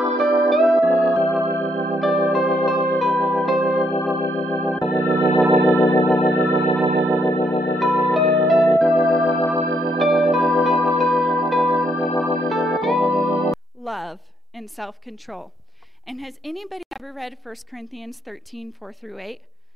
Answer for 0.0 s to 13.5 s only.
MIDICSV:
0, 0, Header, 1, 3, 480
1, 0, Start_track
1, 0, Key_signature, 1, "minor"
1, 0, Tempo, 665188
1, 597, Time_signature, 12, 3, 24, 8
1, 9768, End_track
2, 0, Start_track
2, 0, Title_t, "Clean electric guitar"
2, 0, Program_c, 0, 27
2, 0, Note_on_c, 0, 71, 92
2, 117, Note_off_c, 0, 71, 0
2, 143, Note_on_c, 0, 74, 84
2, 363, Note_off_c, 0, 74, 0
2, 376, Note_on_c, 0, 76, 83
2, 1417, Note_off_c, 0, 76, 0
2, 1466, Note_on_c, 0, 74, 67
2, 1684, Note_off_c, 0, 74, 0
2, 1696, Note_on_c, 0, 72, 77
2, 1919, Note_off_c, 0, 72, 0
2, 1932, Note_on_c, 0, 72, 81
2, 2157, Note_off_c, 0, 72, 0
2, 2174, Note_on_c, 0, 71, 84
2, 2511, Note_off_c, 0, 71, 0
2, 2514, Note_on_c, 0, 72, 113
2, 2748, Note_off_c, 0, 72, 0
2, 5642, Note_on_c, 0, 71, 90
2, 5872, Note_off_c, 0, 71, 0
2, 5890, Note_on_c, 0, 75, 95
2, 6116, Note_off_c, 0, 75, 0
2, 6133, Note_on_c, 0, 76, 97
2, 7177, Note_off_c, 0, 76, 0
2, 7224, Note_on_c, 0, 74, 89
2, 7445, Note_off_c, 0, 74, 0
2, 7459, Note_on_c, 0, 71, 73
2, 7682, Note_off_c, 0, 71, 0
2, 7692, Note_on_c, 0, 71, 83
2, 7919, Note_off_c, 0, 71, 0
2, 7941, Note_on_c, 0, 71, 94
2, 8280, Note_off_c, 0, 71, 0
2, 8314, Note_on_c, 0, 71, 95
2, 8530, Note_off_c, 0, 71, 0
2, 9030, Note_on_c, 0, 69, 87
2, 9249, Note_off_c, 0, 69, 0
2, 9262, Note_on_c, 0, 71, 92
2, 9768, Note_off_c, 0, 71, 0
2, 9768, End_track
3, 0, Start_track
3, 0, Title_t, "Tonewheel organ"
3, 0, Program_c, 1, 16
3, 0, Note_on_c, 1, 59, 65
3, 0, Note_on_c, 1, 62, 63
3, 0, Note_on_c, 1, 64, 67
3, 0, Note_on_c, 1, 67, 73
3, 568, Note_off_c, 1, 59, 0
3, 568, Note_off_c, 1, 62, 0
3, 568, Note_off_c, 1, 67, 0
3, 569, Note_off_c, 1, 64, 0
3, 592, Note_on_c, 1, 61, 56
3, 594, Note_on_c, 1, 59, 62
3, 598, Note_on_c, 1, 68, 61
3, 599, Note_on_c, 1, 53, 62
3, 834, Note_off_c, 1, 61, 0
3, 835, Note_off_c, 1, 59, 0
3, 837, Note_off_c, 1, 68, 0
3, 837, Note_on_c, 1, 52, 64
3, 837, Note_on_c, 1, 55, 68
3, 838, Note_off_c, 1, 53, 0
3, 839, Note_on_c, 1, 60, 64
3, 839, Note_on_c, 1, 67, 57
3, 3450, Note_off_c, 1, 52, 0
3, 3450, Note_off_c, 1, 55, 0
3, 3451, Note_off_c, 1, 60, 0
3, 3451, Note_off_c, 1, 67, 0
3, 3473, Note_on_c, 1, 59, 65
3, 3473, Note_on_c, 1, 69, 70
3, 3474, Note_on_c, 1, 51, 70
3, 3474, Note_on_c, 1, 54, 71
3, 6327, Note_off_c, 1, 51, 0
3, 6327, Note_off_c, 1, 54, 0
3, 6327, Note_off_c, 1, 59, 0
3, 6327, Note_off_c, 1, 69, 0
3, 6355, Note_on_c, 1, 59, 65
3, 6356, Note_on_c, 1, 67, 75
3, 6360, Note_on_c, 1, 62, 73
3, 6361, Note_on_c, 1, 52, 73
3, 9211, Note_off_c, 1, 59, 0
3, 9212, Note_off_c, 1, 67, 0
3, 9214, Note_off_c, 1, 52, 0
3, 9214, Note_off_c, 1, 62, 0
3, 9248, Note_on_c, 1, 62, 69
3, 9252, Note_on_c, 1, 55, 71
3, 9253, Note_on_c, 1, 59, 68
3, 9256, Note_on_c, 1, 52, 76
3, 9768, Note_off_c, 1, 52, 0
3, 9768, Note_off_c, 1, 55, 0
3, 9768, Note_off_c, 1, 59, 0
3, 9768, Note_off_c, 1, 62, 0
3, 9768, End_track
0, 0, End_of_file